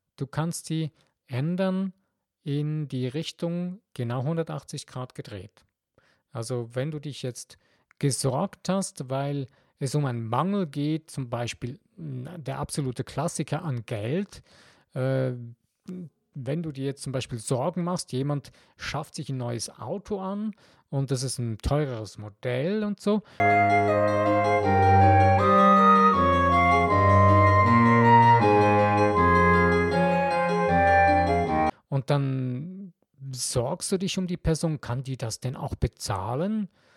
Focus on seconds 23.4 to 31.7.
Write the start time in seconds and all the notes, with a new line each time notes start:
Already playing: G#2 G#4 C#5 F5
23.50 D#5
23.70 G#4
23.87 C5 D#5
24.08 C5
24.25 D#4 F5
24.44 G#4
24.63 G2 A#4 G5
24.82 A#4
25.00 D#4 C#5
25.20 A#4
25.39 G3 C5 D#5 D#6
25.58 C#5
25.76 A#4 D#5
25.95 A#4
26.13 F2 C#5 C#6
26.33 C#5
26.51 F4 F5
26.71 G#4
26.88 G2 D#5 C6
27.09 C#5
27.29 D#4
27.47 A#4
27.64 A#2 A#4 D#5
27.86 C#5
28.02 D#5 A#5
28.22 A#4
28.40 G#2 G#3 C5 G#5
28.61 C5
28.79 D#4
28.97 G#4
29.14 F2 G#4 C6
29.35 C5
29.54 F4
29.72 G#4
29.91 F3 C#5 F5 G#5
30.12 D#5
30.31 C5 F5
30.49 G#4
30.68 F2 D5 G5
30.87 A#4
31.07 D4
31.27 G#4 F5
31.47 D#2 D#5 G5
31.67 A#4